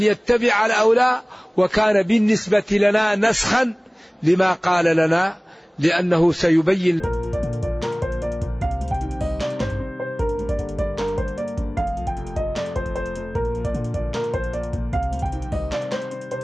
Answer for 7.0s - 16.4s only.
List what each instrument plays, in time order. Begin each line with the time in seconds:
Already playing: analog synth pad F4
7.03 808-style bass A#1, felt piano A#2, analog synth pad D3 A#3 A#4, grand piano A#4, kick, closed hi-hat
7.13 closed hi-hat
7.23 felt piano F3, closed hi-hat
7.33 808-style bass A#1, grand piano D5, kick, closed hi-hat
7.43 808-style bass A#2, felt piano D3, closed hi-hat
7.53 closed hi-hat
7.63 808-style bass A#1, felt piano F3, grand piano D5, kick, closed hi-hat
7.82 felt piano A#2, grand piano A#4, snare, clap, closed hi-hat
7.92 closed hi-hat
8.02 808-style bass A#1, felt piano F3, grand piano C5, kick, closed hi-hat
8.12 closed hi-hat
8.22 felt piano A#3, grand piano D5, closed hi-hat
8.32 closed hi-hat
8.41 808-style bass A#1, felt piano A#2, kick, closed hi-hat
8.61 808-style bass C2, felt piano C3, analog synth pad D#3 C4 G4 C5, grand piano F5, kick, closed hi-hat
8.71 closed hi-hat
8.81 808-style bass D2, felt piano G3, closed hi-hat
8.88 808-style bass C2, grand piano G5, kick, closed hi-hat
8.94 closed hi-hat
9.01 felt piano D#3, closed hi-hat
9.11 808-style bass A#1, closed hi-hat
9.20 808-style bass C2, felt piano G3, grand piano D#5, kick, open hi-hat
9.40 felt piano C3, grand piano D5, snare, clap, closed hi-hat
9.50 closed hi-hat
9.60 808-style bass G2, felt piano G3, grand piano C5, kick, snare, clap, closed hi-hat
9.70 kick, closed hi-hat
9.80 felt piano C4
10.00 felt piano C3, grand piano C5
10.19 808-style bass G1, felt piano G2, analog synth pad D3 A#3 G4 A#4, grand piano A#4, kick, closed hi-hat
10.29 closed hi-hat
10.39 808-style bass A1, felt piano G3, closed hi-hat
10.49 808-style bass G1, grand piano D5, kick, closed hi-hat
10.59 808-style bass G1, felt piano D3, closed hi-hat
10.69 closed hi-hat
10.79 808-style bass G1, felt piano G3, grand piano D5, kick, closed hi-hat
10.98 felt piano G2, grand piano A#4, snare, clap, closed hi-hat
11.08 closed hi-hat
11.18 808-style bass G1, felt piano G3, grand piano C5, kick, closed hi-hat
11.28 closed hi-hat
11.38 felt piano A#3, grand piano D5, closed hi-hat
11.48 closed hi-hat
11.57 808-style bass G1, felt piano G2, kick, closed hi-hat
11.77 808-style bass F1, felt piano F2, analog synth pad C3 A3 F4 A4, grand piano F5, kick, closed hi-hat
11.87 closed hi-hat
11.97 808-style bass C2, felt piano F3, closed hi-hat
12.07 808-style bass F1, grand piano G5, kick, closed hi-hat
12.16 felt piano C3, closed hi-hat
12.27 closed hi-hat
12.36 808-style bass F1, felt piano F3, grand piano D#5, kick, closed hi-hat
12.56 felt piano F2, grand piano D5, snare, clap, closed hi-hat
12.66 closed hi-hat
12.76 808-style bass F1, felt piano F3, grand piano C5, kick, closed hi-hat
12.86 kick, closed hi-hat
12.96 felt piano A3, grand piano C5, closed hi-hat
13.06 closed hi-hat
13.15 felt piano F2, closed hi-hat
13.35 808-style bass A#1, felt piano A#2, analog synth pad D3 A#3 A#4, grand piano A#4, kick, closed hi-hat
13.45 closed hi-hat
13.55 felt piano F3, closed hi-hat
13.65 808-style bass A#1, grand piano D5, kick, closed hi-hat
13.75 808-style bass A#2, felt piano D3, closed hi-hat
13.84 closed hi-hat
13.94 808-style bass A#1, felt piano F3, grand piano D5, kick, closed hi-hat
14.14 felt piano A#2, grand piano A#4, snare, clap, closed hi-hat
14.24 closed hi-hat
14.33 808-style bass A#1, felt piano F3, grand piano C5, kick, closed hi-hat
14.44 closed hi-hat
14.53 felt piano A#3, grand piano D5, closed hi-hat
14.63 closed hi-hat
14.73 808-style bass A#1, felt piano A#2, kick, closed hi-hat
14.93 808-style bass C2, felt piano C3, analog synth pad D#3 C4 G4 C5, grand piano F5, kick, closed hi-hat
15.03 closed hi-hat
15.12 808-style bass D2, felt piano G3, closed hi-hat
15.19 808-style bass C2, grand piano G5, kick, closed hi-hat
15.26 closed hi-hat
15.32 felt piano D#3, closed hi-hat
15.42 808-style bass A#1, closed hi-hat
15.52 808-style bass C2, felt piano G3, grand piano D#5, kick, open hi-hat
15.72 felt piano C3, grand piano D5, snare, clap, closed hi-hat
15.82 closed hi-hat
15.92 felt piano G3, grand piano C5, snare, clap, closed hi-hat
16.02 closed hi-hat
16.11 felt piano C4, closed hi-hat
16.21 closed hi-hat
16.31 felt piano C3, grand piano C5, closed hi-hat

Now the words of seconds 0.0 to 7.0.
يتبع الأولى وكان بالنسبة لنا نسخا لما قال لنا لأنه سيبين